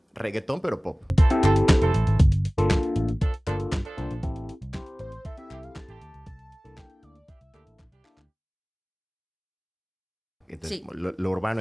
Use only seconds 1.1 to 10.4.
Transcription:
1.18 E3 C4 A4, kick, closed hi-hat
1.30 C4 E4 G4 A4, closed hi-hat
1.43 G1 E3 C4 A4, clap, closed hi-hat
1.56 closed hi-hat
1.69 kick, snare, clap, closed hi-hat
1.82 F1 E3 C4 A4, closed hi-hat
1.94 A1, closed hi-hat
2.07 G#1, closed hi-hat
2.19 G1, kick, closed hi-hat
2.32 closed hi-hat
2.45 closed hi-hat
2.58 G1 A#3 D4 F4 A4, closed hi-hat
2.70 kick, snare, clap, closed hi-hat
2.83 closed hi-hat
2.96 A1, closed hi-hat
3.08 closed hi-hat
3.21 F3 D4 A4, kick, closed hi-hat
3.34 closed hi-hat
3.47 G1 F3 A#3 D4 F4 A4, clap, closed hi-hat
3.60 closed hi-hat
3.72 G2, kick, snare, clap, closed hi-hat
3.85 F3 D4 A4, closed hi-hat
3.97 C2 A#3 D4 F4 C5, closed hi-hat
4.11 A#1, closed hi-hat
4.23 A1 C4 E4 G4 A4, kick, closed hi-hat
4.36 closed hi-hat
4.49 closed hi-hat
4.62 C2, closed hi-hat
4.74 C4 E4 G4 C5, kick, snare, clap, closed hi-hat
4.86 closed hi-hat
4.99 A1 C5, closed hi-hat
5.12 closed hi-hat
5.25 E3 C4 A4 E5, kick, closed hi-hat
5.37 C4 E4 G4 A4, closed hi-hat
5.50 C2 E3 C4 G4, clap, closed hi-hat
5.63 F5, closed hi-hat
5.75 A5, kick, snare, clap, closed hi-hat
5.88 A1 E3 C4 G4, closed hi-hat
6.01 D2, closed hi-hat
6.14 C#2, closed hi-hat
6.26 C2 A5, kick, closed hi-hat
6.39 closed hi-hat
6.52 closed hi-hat
6.64 C2 A#3 D4 E4 A4, closed hi-hat
6.77 G5, kick, snare, clap, closed hi-hat
6.90 closed hi-hat
7.03 D2 D5, closed hi-hat
7.15 closed hi-hat
7.28 E3 D4 G4 E5, kick, closed hi-hat
7.41 C2, closed hi-hat
7.53 D2 E3 A#3 D4 E4 G4 A4, clap, closed hi-hat
7.67 A1, closed hi-hat
7.79 A#1, kick, clap, closed hi-hat
7.92 C2 E3 D4 G4, closed hi-hat
8.04 A#3 D4 E4 A4, clap, open hi-hat
8.17 D2, clap, closed hi-hat

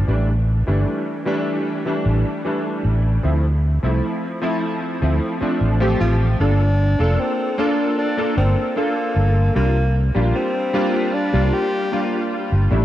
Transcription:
0.08 A1 E3 G3 A3 D4
0.67 G1 E3 G3 A3 D4
1.25 E3 G3 A3 D4
1.85 E3 G3 A3 D4
2.06 A1
2.45 E3 G3 A3 D4
2.85 A1
3.23 D2 F3 A3 C4 E4
3.83 C2 F3 A3 C4 E4
4.42 F3 A3 C4 E4
5.02 D2 F3 A3 C4 E4
5.41 F3 A3 C4 D4, muted fretless electric bass stroke
5.61 A1
5.80 F3 A3 C4 G4
6.00 A1 F4
6.39 G1 A#3 D4 F4 A4
6.99 F1 A#3 D4 F4 A4
7.19 C4
7.58 A#3 D4 F4 A4
7.98 D4
8.17 A#3 D4 F4 A4
8.37 G1 C4
8.76 A#3 D4 F4 A4
9.16 G1
9.55 C2 G3 A#3 D4 F4
10.15 A#1 G3 A#3 D4 F4
10.35 C4
10.73 G3 A#3 D4 F4
11.14 D4
11.33 C2 G3 A#3 D4 F4
11.54 G4
11.92 G3 A#3 D4 F4
12.52 G1
12.71 A1 G3 A3 D4 E4

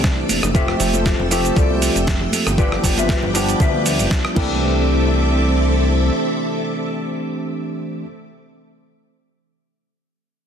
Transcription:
Already playing: C2 E3 A3 C4 D4 G4 A4 D5 D6 E6
0.04 kick, snare, shaker
0.29 F1, open hi-hat, high conga, shaker
0.43 F1, muted clean electric guitar stroke, cross-stick, closed hi-hat, shaker
0.54 F3 A3 C4 F4 G4 A4 E5 G5 E6, kick, closed hi-hat, shaker
0.68 cross-stick
0.80 F1, open hi-hat, high bongo, low conga, shaker
0.94 F4 G4 A4 C5, closed hi-hat, high conga, shaker
1.06 kick, snare, closed hi-hat, high bongo, shaker
1.19 F1, low conga
1.30 F3 A3 C4 G4 E5, open hi-hat, high bongo, shaker
1.45 closed hi-hat, shaker
1.56 C2 F4 G4 A4 D5, kick, closed hi-hat, shaker
1.70 high conga
1.82 open hi-hat, shaker
1.96 F1, closed hi-hat, shaker
2.07 kick, snare, closed hi-hat, shaker
2.21 low conga
2.32 open hi-hat, high conga, shaker
2.46 G1, muted clean electric guitar stroke, cross-stick, closed hi-hat, shaker
2.58 F3 G3 B3 D4 F4 G4 B4 D5 D6, kick, closed hi-hat, shaker
2.72 cross-stick
2.83 G1, kick, open hi-hat, high bongo, low conga, shaker
2.97 F4 G4 B4 E5, closed hi-hat, high conga, shaker
3.09 kick, snare, closed hi-hat, high bongo, shaker
3.23 G1, low conga
3.33 F3 G3 B3 D4 G4, open hi-hat, high bongo, shaker
3.49 closed hi-hat, shaker
3.60 D2 F4 G4 B4 E5, kick, closed hi-hat, shaker
3.75 high conga
3.86 open hi-hat, shaker
3.99 F1, open hi-hat, shaker
4.11 kick, snare, shaker
4.25 cross-stick
4.35 C2 E3 A3 C4 D4 E4 G4 A4 E5 D6, kick, crash, high conga
4.39 D5

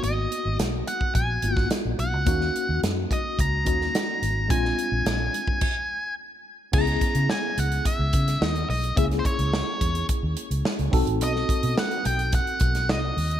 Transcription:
Already playing: A#3 B3 D#4 F#4
0.03 G#1 D#5, closed hi-hat
0.32 closed hi-hat
0.45 G#1
0.59 B1, snare, closed hi-hat
0.88 F#5, closed hi-hat
1.01 kick
1.15 A#1 G#5, kick, closed hi-hat
1.42 G#1 A#3 B3 D#4 F4, closed hi-hat
1.51 F#4
1.57 kick, snare
1.71 snare, closed hi-hat
1.85 A#1
1.99 B1 F#5, closed hi-hat
2.13 C#2
2.26 D#2 A#3 C#4 D#4 F#4, kick, closed hi-hat
2.41 snare
2.56 closed hi-hat
2.69 D#2
2.83 F#2, snare, closed hi-hat
3.11 D#5, kick, closed hi-hat
3.39 C#2 A#5, kick, closed hi-hat
3.65 D#2 A#3 C#4 D#4 F#4, kick, closed hi-hat
3.81 snare
3.95 snare, closed hi-hat
4.22 G#1, closed hi-hat
4.48 A#1 G#3 C4 D4 F4 G#5, kick, closed hi-hat
4.65 snare
4.79 closed hi-hat
4.92 A#1
5.05 A#1, snare, closed hi-hat
5.34 closed hi-hat
5.47 kick
5.61 kick, crash
6.72 C#2 B3 C#4 E4 G#4 A#5, kick, crash
6.87 closed hi-hat
7.01 kick, closed hi-hat
7.15 C#3, closed hi-hat
7.30 G#5, snare
7.58 C#2 F#5, closed hi-hat
7.72 closed hi-hat
7.85 E5, kick, closed hi-hat
7.99 C#2
8.13 C#3, kick, closed hi-hat
8.28 snare, closed hi-hat
8.41 D#2, snare
8.46 D#5
8.55 closed hi-hat
8.69 B1 D#5, open hi-hat
8.84 closed hi-hat
8.96 C#2 A#3 C#4 E4 G#4 E5, kick, closed hi-hat
9.11 snare, closed hi-hat
9.19 C5
9.25 C#5, kick, closed hi-hat
9.39 C#2, closed hi-hat
9.53 snare
9.81 E2, kick, closed hi-hat
9.95 closed hi-hat
10.09 kick, closed hi-hat
10.23 D#2
10.37 closed hi-hat
10.51 C#2, closed hi-hat
10.65 snare
10.79 C#2, closed hi-hat
10.91 B1 C4 D#4 F#4 A4, kick, open hi-hat
11.07 A1, closed hi-hat
11.21 B1 D#5, closed hi-hat
11.36 snare
11.49 kick, closed hi-hat
11.63 B2, closed hi-hat
11.78 F#5, snare
11.91 closed hi-hat
12.05 B1 G5, closed hi-hat
12.19 closed hi-hat
12.32 F#5, kick, closed hi-hat
12.47 closed hi-hat
12.60 B1, kick, closed hi-hat
12.75 snare, closed hi-hat
12.89 C2 D#5, snare
13.17 D#2, open hi-hat
13.31 closed hi-hat

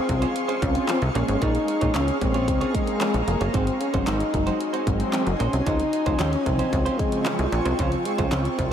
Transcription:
Already playing: C4 G#4 F5 C6 C#6, downlifter
0.09 C2 C4 C#4 F4, muted clean electric guitar stroke, kick, closed hi-hat
0.22 G#3 C#4 F4 C5, closed hi-hat
0.35 muted clean electric guitar stroke, closed hi-hat
0.48 G#3 C#4 F4 G#4 C5, closed hi-hat
0.62 C#2 C4 C#4 F4, muted clean electric guitar stroke, kick, closed hi-hat
0.75 muted clean electric guitar stroke, closed hi-hat
0.88 C4, snare, clap, closed hi-hat
1.02 C2, muted clean electric guitar stroke, closed hi-hat
1.15 A#1 G#3 A#3 C#4 F4 G#4 C#5 A#5, closed hi-hat
1.28 G#1, closed hi-hat
1.41 A#1 A#3 D#4 F4 G#4 C#5, kick, closed hi-hat
1.55 muted clean electric guitar stroke, closed hi-hat
1.68 muted clean electric guitar stroke, closed hi-hat
1.81 A#1 G#3 A#3 C#4 F4 G#4 C#5, kick, closed hi-hat
1.94 C#2 A#3 C#4 F4 G#4 C#5, snare, clap, closed hi-hat
2.08 muted clean electric guitar stroke, closed hi-hat
2.21 A#1 G#3 A#3 C4 C#4, muted clean electric guitar stroke, kick, closed hi-hat
2.34 A#3 F4 G#4 C#5, closed hi-hat
2.48 C#2, muted clean electric guitar stroke, kick, closed hi-hat
2.61 A#3 C#4 F4 G#4 C#5, closed hi-hat
2.74 G#3 A#3 C4, kick, closed hi-hat
2.87 muted clean electric guitar stroke, closed hi-hat
3.00 A#3 F4 G#4 C#5, snare, clap, closed hi-hat
3.14 A#1, closed hi-hat
3.27 F1 A#3, muted clean electric guitar stroke, closed hi-hat
3.40 F#1 A#3 F4 G#4 C#5, closed hi-hat
3.54 G#1 F#3 G#3 C4 D#4 F#4 C5 D#5 G#5 C6, kick, closed hi-hat
3.67 muted clean electric guitar stroke, closed hi-hat
3.80 C#4, muted clean electric guitar stroke, closed hi-hat
3.94 G#1 F#3 G#3 C4 D#4 F#4 C5, kick, closed hi-hat
4.07 G#1 G#3 D#4 F#4 C5, snare, clap, closed hi-hat
4.20 muted clean electric guitar stroke, closed hi-hat
4.33 F#1 F#3 G#3 C4, muted clean electric guitar stroke, kick, closed hi-hat
4.47 G#3 D#4 F#4 C5, closed hi-hat
4.60 muted clean electric guitar stroke, closed hi-hat
4.73 G#3 C4 D#4 F#4 C5, closed hi-hat
4.87 G#1 F#3 G#3 C4, muted clean electric guitar stroke, kick, closed hi-hat
5.00 muted clean electric guitar stroke, closed hi-hat
5.13 C4, snare, clap, closed hi-hat
5.26 F#1, muted clean electric guitar stroke, closed hi-hat
5.33 D#4
5.40 A#1 G#3 C#4 D#4 F#4 C5, closed hi-hat
5.53 C2, muted clean electric guitar stroke, closed hi-hat
5.66 C#2 C#3 F3 G#3 C4 C#4 D#4 F4 C5 C#6, kick, closed hi-hat
5.79 muted clean electric guitar stroke, closed hi-hat
5.93 muted clean electric guitar stroke, closed hi-hat
6.06 C#2 C#3 F3 G#3 C4 C#4 F4 C5, kick, closed hi-hat
6.19 D#2 G#3 C#4 F4 C5, snare, clap, closed hi-hat
6.33 muted clean electric guitar stroke, closed hi-hat
6.46 C2 C#3 F3 C4 D#4, muted clean electric guitar stroke, kick, closed hi-hat
6.59 G#3 C#4 F4 C5, closed hi-hat
6.73 C#2, muted clean electric guitar stroke, kick, closed hi-hat
6.86 F3 G#3 C#4 F4 C5, closed hi-hat
6.99 C#3 F3 G#3 C4, muted clean electric guitar stroke, kick, closed hi-hat
7.12 muted clean electric guitar stroke, closed hi-hat
7.25 G#3 C#4 F4 C5, snare, clap, closed hi-hat
7.39 C2, muted clean electric guitar stroke, closed hi-hat
7.52 A#1 F3, muted clean electric guitar stroke, closed hi-hat
7.65 C2 G#3 C#4 F4 C5, closed hi-hat
7.78 C#2 C#3 F3 G#3 C4 C#4 F4 C5 A#5, kick, closed hi-hat
7.92 muted clean electric guitar stroke, closed hi-hat
8.05 G#3, muted clean electric guitar stroke, closed hi-hat
8.18 C#2 C#3 F3 G#3 C4 C#4 F4 C5, kick, closed hi-hat
8.25 C#4
8.31 C#2 G#3 C4 C#4 F4 C5, snare, clap, closed hi-hat
8.45 muted clean electric guitar stroke, closed hi-hat
8.58 C2 C#3 F3 C4, muted clean electric guitar stroke, kick, closed hi-hat

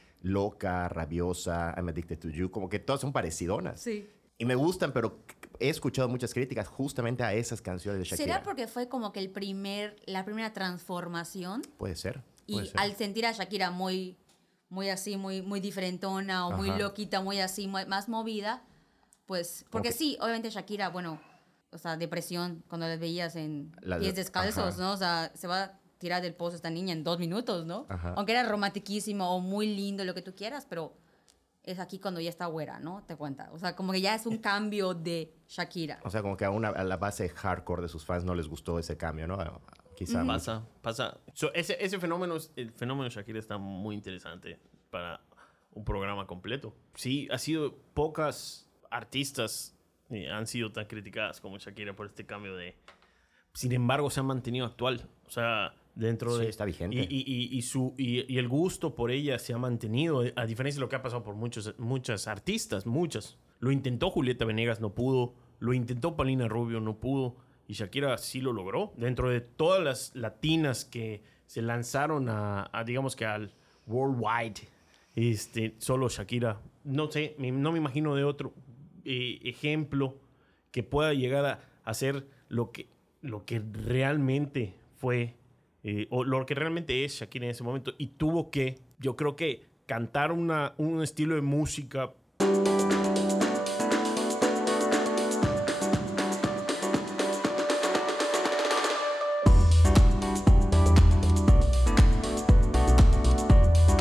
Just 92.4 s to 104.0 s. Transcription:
Already playing: B4 D5 F#5
92.40 G3 D4 E4 F#4 G4, snare, closed hi-hat, shaker
92.54 shaker
92.65 E2 G3 D4 E4 G4, open hi-hat
92.79 E2, closed hi-hat, shaker
92.91 snare, shaker
93.04 G3 D4 E4 F#4, closed hi-hat, shaker
93.16 E2, open hi-hat
93.29 closed hi-hat, shaker
93.41 B1 A3 B3 D4 F#4 D5 A5, snare, closed hi-hat, shaker
93.55 shaker
93.66 open hi-hat
93.79 F#1 A3 B3 D4 E4, closed hi-hat, shaker
93.92 snare, closed hi-hat, shaker
94.05 open hi-hat, shaker
94.16 A3 B3 D4 F#4, open hi-hat
94.30 closed hi-hat, shaker
94.42 A3 B3 D4 F#4 B4, snare, closed hi-hat, shaker
94.56 shaker
94.67 B1 A3 B3 D4 F#4, open hi-hat
94.81 B1, closed hi-hat, shaker
94.92 snare, shaker
95.06 A3 B3 D4 F#4, closed hi-hat, shaker
95.18 B1, open hi-hat
95.31 closed hi-hat, shaker
95.42 E2 G3 D4 E4 F#4 D5 B5, kick, snare, closed hi-hat, shaker
95.57 shaker
95.68 snare, open hi-hat
95.81 B1 G3 D4 E4 F#4, closed hi-hat, shaker
95.93 kick, snare, closed hi-hat, shaker
96.07 shaker
96.18 G3 D4 E4 F#4, snare, open hi-hat
96.32 closed hi-hat, shaker
96.43 G3 D4 E4 F#4 D5, kick, snare, closed hi-hat, shaker
96.57 shaker
96.69 E2, snare, open hi-hat
96.82 E2 G3 D4 E4 F#4, closed hi-hat, shaker
96.94 kick, snare, shaker
97.08 closed hi-hat, shaker
97.19 E2 G3 D4 E4 F#4, snare, open hi-hat
97.33 closed hi-hat, shaker
97.44 D2 F#3 D4 E4 F#4 D5 E5 C6, kick, snare, closed hi-hat, shaker
97.58 snare, shaker
97.70 snare, open hi-hat
97.83 F#3 D4 E4 F#4, snare, closed hi-hat, shaker
97.95 F#3 D4 E4 F#4 D5, kick, snare, closed hi-hat, shaker
98.09 snare, open hi-hat, shaker
98.20 snare, open hi-hat
98.33 F#3 D4 E4 F#4, snare, closed hi-hat, shaker
98.45 F#3 D4 E4 F#4 D5, kick, snare, closed hi-hat, shaker
98.52 snare
98.59 snare, shaker
98.65 snare
98.70 D2 F#3 D4 E4 F#4 D5, snare, open hi-hat
98.77 snare
98.84 D2, snare, closed hi-hat, shaker
98.90 snare
98.96 D5
99.21 D5
99.46 E2 G3 D4 E4 F#4 B4 F#5 B5 D6, kick, closed hi-hat, crash, shaker
99.60 shaker
99.72 open hi-hat
99.85 B1 G3 D4 E4 F#4, closed hi-hat, shaker
99.96 kick, clap, closed hi-hat, shaker
100.10 shaker
100.21 G3 D4 E4 F#4, open hi-hat
100.35 closed hi-hat, shaker
100.47 G3 D4 E4 F#4 G4, kick, closed hi-hat, shaker
100.61 shaker
100.72 E2 G3 D4 E4 G4, open hi-hat
100.86 E2, closed hi-hat, shaker
100.97 kick, clap, shaker
101.11 G3 D4 E4 F#4, closed hi-hat, shaker
101.23 E2, open hi-hat
101.30 closed hi-hat
101.36 closed hi-hat, shaker
101.48 B1 A3 B3 D4 F#4 D5 A5, kick, closed hi-hat, shaker
101.61 open hi-hat, shaker
101.73 open hi-hat
101.86 F#1 A3 B3 D4 E4, closed hi-hat, shaker
101.98 kick, clap, closed hi-hat, shaker
102.12 shaker
102.23 A3 B3 D4 F#4, open hi-hat
102.37 closed hi-hat, shaker
102.48 A3 B3 D4 F#4 B4, kick, closed hi-hat, shaker
102.63 shaker
102.74 B1 A3 B3 D4 F#4, open hi-hat
102.87 B1, closed hi-hat, shaker
102.99 kick, clap, shaker
103.12 A3 B3 D4 F#4, closed hi-hat, shaker
103.24 B1, open hi-hat
103.31 closed hi-hat
103.38 closed hi-hat, shaker
103.49 E2 G3 D4 E4 F#4 D5 D6, kick, closed hi-hat, shaker
103.63 shaker
103.75 open hi-hat
103.88 B1 G3 D4 E4 F#4, closed hi-hat, shaker

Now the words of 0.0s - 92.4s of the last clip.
Loca, Rabiosa, I'm Addicted to You. Como que todas son parecidonas. Sí. Y me gustan, pero he escuchado muchas críticas justamente a esas canciones de Shakira. ¿Será porque fue como que el primer, la primera transformación? Puede ser. Y ser. al sentir a Shakira muy, muy así, muy, muy diferentona o muy loquita, muy así, muy- más movida, pues, porque que- sí, obviamente Shakira, bueno, o sea, depresión, cuando las veías en La de- pies descalzos, ajá. ¿no? O sea, se va a tirar del pozo esta niña en dos minutos, ¿no? Ajá. Aunque era romantiquísimo o muy lindo, lo que tú quieras, pero es aquí cuando ya está güera, ¿no? Te cuenta. O sea, como que ya es un cambio de Shakira. O sea, como que a, una, a la base hardcore de sus fans no les gustó ese cambio, ¿no? Quizá. Pasa, pasa. So, ese, ese fenómeno, el fenómeno de Shakira está muy interesante para un programa completo. Sí, ha sido pocas artistas eh, han sido tan criticadas como Shakira por este cambio de... Sin embargo, se ha mantenido actual. O sea, dentro Sí, de... está vigente. Y, y- y- y su, y, el gusto por ella se ha mantenido, eh, a diferencia de lo que ha pasado por muchos, muchas artistas, muchas. Lo intentó Julieta Venegas, no pudo. Lo intentó Paulina Rubio, no pudo. Y Shakira sí lo logró. Dentro de todas las latinas que se lanzaron a, a, digamos que al worldwide, este, solo Shakira. No sé, no me imagino de otro eh, ejemplo que pueda llegar a hacer lo que, lo que realmente fue, eh, o lo que realmente es Shakira en ese momento. Y tuvo que, yo creo que, cantar una, un estilo de música